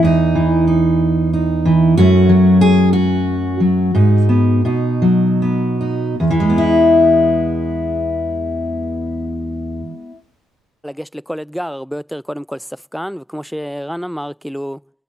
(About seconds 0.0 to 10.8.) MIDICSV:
0, 0, Header, 1, 2, 480
1, 0, Start_track
1, 0, Key_signature, 4, "major"
1, 0, Tempo, 643777
1, 36, Time_signature, 3, 2, 24, 8
1, 2436, Tempo, 689655
1, 3396, Tempo, 773196
1, 5796, Tempo, 790514
1, 7207, End_track
2, 0, Start_track
2, 0, Title_t, "Steel-string acoustic guitar"
2, 0, Program_c, 0, 25
2, 21, Note_on_c, 0, 40, 81
2, 34, Note_on_c, 0, 63, 80
2, 263, Note_on_c, 0, 52, 66
2, 494, Note_off_c, 0, 63, 0
2, 503, Note_on_c, 0, 63, 48
2, 983, Note_off_c, 0, 63, 0
2, 995, Note_on_c, 0, 63, 52
2, 1221, Note_off_c, 0, 52, 0
2, 1234, Note_on_c, 0, 52, 67
2, 1442, Note_off_c, 0, 52, 0
2, 1442, Note_off_c, 0, 63, 0
2, 1459, Note_off_c, 0, 40, 0
2, 1472, Note_on_c, 0, 66, 103
2, 1478, Note_on_c, 0, 42, 89
2, 1482, Note_on_c, 0, 54, 55
2, 1488, Note_on_c, 0, 57, 59
2, 1494, Note_on_c, 0, 61, 58
2, 1700, Note_off_c, 0, 54, 0
2, 1708, Note_on_c, 0, 54, 67
2, 1945, Note_off_c, 0, 66, 0
2, 1948, Note_on_c, 0, 68, 108
2, 2181, Note_off_c, 0, 68, 0
2, 2184, Note_on_c, 0, 66, 90
2, 2661, Note_off_c, 0, 54, 0
2, 2669, Note_on_c, 0, 54, 56
2, 2878, Note_off_c, 0, 54, 0
2, 2884, Note_off_c, 0, 42, 0
2, 2888, Note_off_c, 0, 57, 0
2, 2891, Note_off_c, 0, 61, 0
2, 2908, Note_on_c, 0, 44, 79
2, 2912, Note_on_c, 0, 63, 53
2, 3148, Note_on_c, 0, 59, 60
2, 3366, Note_off_c, 0, 59, 0
2, 3367, Note_off_c, 0, 44, 0
2, 3369, Note_off_c, 0, 63, 0
2, 3398, Note_on_c, 0, 47, 64
2, 3402, Note_on_c, 0, 63, 48
2, 3627, Note_on_c, 0, 54, 65
2, 3876, Note_on_c, 0, 59, 44
2, 4109, Note_off_c, 0, 63, 0
2, 4116, Note_on_c, 0, 63, 46
2, 4323, Note_off_c, 0, 47, 0
2, 4324, Note_off_c, 0, 54, 0
2, 4327, Note_off_c, 0, 63, 0
2, 4329, Note_off_c, 0, 59, 0
2, 4348, Note_off_c, 0, 66, 0
2, 4360, Note_on_c, 0, 40, 70
2, 4426, Note_on_c, 0, 52, 66
2, 4485, Note_on_c, 0, 56, 67
2, 4545, Note_on_c, 0, 59, 58
2, 4596, Note_on_c, 0, 64, 83
2, 6582, Note_off_c, 0, 40, 0
2, 6646, Note_off_c, 0, 52, 0
2, 6704, Note_off_c, 0, 56, 0
2, 6763, Note_off_c, 0, 59, 0
2, 6788, Note_off_c, 0, 64, 0
2, 7207, End_track
0, 0, End_of_file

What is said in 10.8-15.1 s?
לגשת לכל אתגר הרבה יותר קודם כל ספקן, וכמו שרן אמר, כאילו,